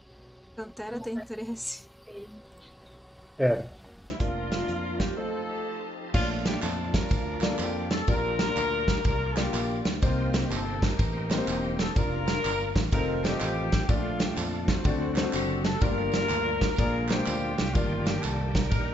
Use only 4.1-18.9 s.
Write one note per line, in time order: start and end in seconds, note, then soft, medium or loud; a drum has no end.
4.13 4.20 E4 medium
4.18 4.61 F1 medium
4.18 5.15 F3 medium
4.18 4.47 A#3 medium
4.18 5.15 A#3 medium
4.18 5.13 A#3 medium
4.18 5.15 D4 medium
4.18 4.48 D4 medium
4.18 5.14 D4 medium
4.18 5.00 F4 loud
4.18 4.48 F4 medium
4.18 5.14 F4 loud
4.18 5.15 A#4 medium
4.18 5.16 A#4 medium
4.18 4.48 D5 medium
4.18 5.16 D5 medium
4.18 6.13 F5 medium
4.18 kick loud
4.18 closed hi-hat medium
4.52 snare loud
4.52 closed hi-hat medium
4.59 4.98 A#3 medium
4.59 4.99 D4 medium
4.59 4.99 F4 medium
4.59 4.64 E5 medium
4.66 5.10 F2 medium
4.66 5.02 F5 medium
4.66 closed hi-hat medium
4.99 5.16 G4 medium
4.99 kick medium
4.99 snare loud
4.99 closed hi-hat medium
5.16 6.12 F3 medium
5.16 5.75 A3 medium
5.16 6.12 C4 medium
5.16 5.48 C4 medium
5.16 6.12 D#4 medium
5.16 5.76 D#4 medium
5.16 5.48 D#4 medium
5.16 5.76 F4 medium
5.16 5.93 A4 loud
5.16 6.12 A4 medium
5.16 5.98 A4 medium
5.16 6.13 C5 medium
5.16 5.76 C5 medium
5.16 6.13 D#5 medium
5.16 6.13 A5 medium
5.48 6.10 C4 medium
5.48 6.10 D#4 medium
5.48 6.10 G4 medium
6.13 6.56 A#1 loud
6.13 6.91 A#2 medium
6.13 8.04 F3 medium
6.13 6.73 A3 medium
6.13 7.08 A3 medium
6.13 8.04 D4 medium
6.13 6.73 D4 medium
6.13 6.93 D4 medium
6.13 6.73 F4 medium
6.13 8.04 F4 medium
6.13 6.28 F4 loud
6.13 6.73 A4 medium
6.13 6.22 C#5 medium
6.13 8.04 D5 medium
6.13 kick loud
6.13 crash loud
6.13 tambourine medium
6.20 6.76 D5 medium
6.45 6.61 G4 loud
6.45 snare loud
6.45 ride medium
6.45 tambourine medium
6.62 7.04 F2 loud
6.62 6.92 A4 loud
6.62 clap loud
6.62 ride medium
6.62 tambourine loud
6.94 7.88 D4 medium
6.94 7.88 F4 medium
6.94 7.60 A#4 loud
6.94 kick medium
6.94 snare loud
6.94 ride medium
6.94 tambourine medium
7.09 7.52 D2 loud
7.09 kick loud
7.09 ride medium
7.09 tambourine medium
7.41 7.82 A#3 medium
7.41 7.83 D4 medium
7.41 7.83 F4 medium
7.41 7.83 A4 medium
7.41 7.83 D5 medium
7.41 snare loud
7.41 clap medium
7.41 ride medium
7.41 tambourine medium
7.59 8.01 F2 medium
7.59 7.92 G4 loud
7.59 clap loud
7.59 ride medium
7.59 tambourine loud
7.91 8.08 A4 loud
7.91 snare loud
7.91 ride medium
7.91 tambourine medium
8.07 8.49 A#1 loud
8.07 8.84 A#2 medium
8.07 8.16 A3 medium
8.07 8.66 A#3 medium
8.07 8.67 D4 medium
8.07 9.98 D4 medium
8.07 9.01 D4 medium
8.07 8.67 F4 medium
8.07 9.98 F4 medium
8.07 9.01 F4 medium
8.07 9.98 G4 medium
8.07 8.67 G4 medium
8.07 9.05 A#4 loud
8.07 9.98 D5 medium
8.07 8.67 D5 medium
8.07 kick loud
8.07 ride medium
8.07 tambourine medium
8.14 10.01 A#3 medium
8.39 snare loud
8.39 ride medium
8.39 tambourine medium
8.56 8.97 D2 loud
8.56 clap loud
8.56 ride medium
8.56 tambourine loud
8.88 kick medium
8.88 snare loud
8.88 ride medium
8.88 tambourine medium
9.04 9.46 C2 medium
9.04 9.36 D4 medium
9.04 9.98 F4 medium
9.04 9.35 A#4 loud
9.04 kick loud
9.04 ride medium
9.04 tambourine medium
9.36 9.76 A#3 medium
9.36 9.76 D4 medium
9.36 9.98 D4 medium
9.36 9.77 F4 medium
9.36 9.77 G4 medium
9.36 9.82 G4 medium
9.36 9.77 D5 medium
9.36 snare loud
9.36 clap medium
9.36 ride medium
9.36 tambourine medium
9.54 9.80 A#1 loud
9.54 clap loud
9.54 ride medium
9.54 tambourine loud
9.85 9.99 D2 loud
9.85 snare loud
9.85 ride medium
9.85 tambourine medium
10.02 10.43 C2 loud
10.02 10.78 C3 medium
10.02 10.60 A#3 medium
10.02 11.92 A#3 medium
10.02 10.96 A#3 medium
10.02 10.60 C4 medium
10.02 11.92 C4 medium
10.02 10.61 D#4 medium
10.02 11.92 D#4 medium
10.02 10.33 F4 medium
10.02 10.61 G4 medium
10.02 11.92 G4 medium
10.02 10.61 C5 medium
10.02 11.92 C5 medium
10.02 kick loud
10.02 ride medium
10.02 tambourine medium
10.33 10.51 G4 medium
10.33 snare loud
10.33 ride medium
10.33 tambourine medium
10.50 10.91 G1 medium
10.50 10.83 A4 loud
10.50 clap loud
10.50 ride medium
10.50 tambourine loud
10.82 11.75 D#4 medium
10.82 11.47 G4 medium
10.82 11.48 A#4 loud
10.82 kick medium
10.82 snare loud
10.82 ride medium
10.82 tambourine medium
10.99 11.40 A1 loud
10.99 kick loud
10.99 ride medium
10.99 tambourine medium
11.30 11.70 A#3 medium
11.30 11.71 C4 medium
11.30 11.71 D#4 medium
11.30 11.71 G4 medium
11.30 11.35 B4 medium
11.30 snare loud
11.30 clap medium
11.30 ride medium
11.30 tambourine medium
11.38 11.74 C5 medium
11.47 11.89 E1 loud
11.47 11.79 G4 loud
11.47 clap loud
11.47 ride medium
11.47 tambourine loud
11.79 11.95 A4 loud
11.79 snare loud
11.79 ride medium
11.79 tambourine medium
11.95 12.37 F1 loud
11.95 12.90 A#3 medium
11.95 12.90 D4 medium
11.95 12.54 D4 medium
11.95 12.76 D4 medium
11.95 12.90 F4 medium
11.95 12.54 F4 medium
11.95 12.76 F4 medium
11.95 12.55 A#4 medium
11.95 12.76 A#4 loud
11.95 kick loud
11.95 ride medium
11.95 tambourine medium
12.27 snare loud
12.27 ride medium
12.27 tambourine medium
12.44 12.71 G1 medium
12.44 clap loud
12.44 ride medium
12.44 tambourine loud
12.76 12.90 A1 medium
12.76 kick loud
12.76 snare loud
12.76 ride medium
12.76 tambourine medium
12.91 13.33 F1 loud
12.91 13.87 D#3 medium
12.91 13.87 F3 medium
12.91 13.00 G3 medium
12.91 13.87 C4 medium
12.91 13.18 C4 medium
12.91 13.18 D#4 medium
12.91 13.24 D#4 medium
12.91 13.87 F4 medium
12.91 13.18 F4 medium
12.91 13.18 A4 medium
12.91 13.22 A#4 loud
12.91 13.18 D#5 loud
12.91 kick loud
12.91 ride medium
12.91 tambourine medium
12.98 13.87 A3 medium
13.24 13.64 C4 medium
13.24 13.85 C4 medium
13.24 13.64 D#4 medium
13.24 13.85 D#4 medium
13.24 13.64 F4 medium
13.24 13.89 G4 loud
13.24 13.64 A4 medium
13.24 13.28 D5 medium
13.24 snare loud
13.24 ride medium
13.24 tambourine medium
13.30 13.67 D#5 medium
13.41 13.82 A1 medium
13.41 clap loud
13.41 ride medium
13.41 tambourine loud
13.72 kick loud
13.72 snare loud
13.72 ride medium
13.72 tambourine medium
13.89 14.30 A#1 loud
13.89 14.65 A#2 medium
13.89 14.84 D3 medium
13.89 14.83 F3 medium
13.89 14.83 A3 medium
13.89 14.47 A3 medium
13.89 14.82 A3 medium
13.89 14.47 D4 medium
13.89 14.84 D4 medium
13.89 14.82 D4 medium
13.89 14.84 F4 medium
13.89 14.47 F4 medium
13.89 14.21 F4 loud
13.89 14.48 A4 medium
13.89 14.48 D5 medium
13.89 kick loud
13.89 ride medium
13.89 tambourine medium
14.19 14.37 G4 medium
14.19 snare loud
14.19 ride medium
14.19 tambourine medium
14.37 14.78 F2 loud
14.37 14.69 A4 loud
14.37 clap loud
14.37 ride medium
14.37 tambourine loud
14.68 15.62 F#4 medium
14.68 15.62 A4 medium
14.68 15.14 C5 loud
14.68 kick loud
14.68 snare loud
14.68 ride medium
14.68 tambourine medium
14.84 15.26 D2 loud
14.84 15.80 D3 medium
14.84 15.61 D3 medium
14.84 15.80 F#3 medium
14.84 15.80 A3 medium
14.84 15.10 C4 medium
14.84 15.80 C4 medium
14.84 15.11 D4 medium
14.84 15.80 F#4 medium
14.84 15.11 F#4 medium
14.84 15.11 A4 medium
14.84 15.11 D5 medium
14.84 kick loud
14.84 ride medium
14.84 tambourine medium
15.16 15.57 C4 medium
15.16 15.57 D4 medium
15.16 15.21 D#4 medium
15.16 15.57 A4 medium
15.16 15.57 C5 medium
15.16 snare loud
15.16 clap medium
15.16 ride medium
15.16 tambourine medium
15.23 15.60 F#4 medium
15.33 15.75 F#1 medium
15.33 15.63 G4 loud
15.33 clap loud
15.33 ride medium
15.33 tambourine loud
15.64 15.81 A4 loud
15.64 snare loud
15.64 ride medium
15.64 tambourine medium
15.81 16.23 G1 loud
15.81 16.58 G2 medium
15.81 16.76 D3 medium
15.81 16.77 F3 medium
15.81 16.77 G3 medium
15.81 15.89 A3 medium
15.81 16.77 A#3 medium
15.81 16.40 D4 medium
15.81 16.75 D4 medium
15.81 16.76 F4 medium
15.81 16.41 F4 medium
15.81 16.75 F4 medium
15.81 16.41 G4 medium
15.81 16.76 A#4 loud
15.81 16.41 D5 medium
15.81 kick loud
15.81 ride medium
15.81 tambourine medium
15.87 16.43 A#3 medium
16.12 snare loud
16.12 ride medium
16.12 tambourine medium
16.30 16.71 D2 medium
16.30 clap loud
16.30 ride medium
16.30 tambourine medium
16.61 kick medium
16.61 snare loud
16.61 ride medium
16.61 tambourine medium
16.76 17.20 A#1 loud
16.76 17.55 A#2 medium
16.76 17.73 D3 medium
16.76 17.73 F3 medium
16.76 17.73 G#3 medium
16.76 17.04 A#3 medium
16.76 17.73 A#3 medium
16.76 17.04 D4 medium
16.76 17.12 D4 medium
16.76 17.73 F4 medium
16.76 17.04 F4 medium
16.76 17.72 F4 medium
16.76 17.04 G#4 medium
16.76 17.07 A#4 loud
16.76 17.04 D5 loud
16.76 kick loud
16.76 ride medium
16.76 tambourine medium
17.09 17.51 G#3 medium
17.09 17.50 A#3 medium
17.09 17.51 D4 medium
17.09 17.51 F4 medium
17.09 17.76 G4 loud
17.09 17.51 C5 medium
17.09 snare loud
17.09 clap medium
17.09 ride medium
17.09 tambourine medium
17.13 17.73 D4 medium
17.27 17.54 D2 loud
17.27 clap loud
17.27 ride medium
17.27 tambourine loud
17.58 17.74 C2 loud
17.58 snare loud
17.58 ride medium
17.58 tambourine medium
17.74 18.17 G1 loud
17.74 18.52 G2 medium
17.74 18.34 D#3 medium
17.74 18.94 D#3 medium
17.74 18.94 G3 medium
17.74 18.94 A#3 medium
17.74 18.34 A#3 medium
17.74 18.69 A#3 medium
17.74 18.34 D4 medium
17.74 18.69 D4 medium
17.74 18.07 F4 loud
17.74 17.83 F#4 medium
17.74 18.34 G4 medium
17.74 18.94 D5 medium
17.74 18.34 D5 medium
17.74 kick loud
17.74 ride medium
17.74 tambourine medium
17.81 18.94 G4 medium
18.05 18.23 G4 loud
18.05 snare loud
18.05 ride medium
18.05 tambourine medium
18.22 18.72 C2 medium
18.22 18.55 A4 loud
18.22 clap loud
18.22 ride medium
18.22 tambourine loud
18.55 18.69 A#4 loud
18.55 kick loud
18.55 snare loud
18.55 ride medium
18.55 tambourine medium
18.70 18.94 A#1 loud
18.70 18.94 D4 medium
18.70 18.94 D#4 medium
18.70 18.94 A#4 loud
18.70 kick loud
18.70 ride medium
18.70 tambourine medium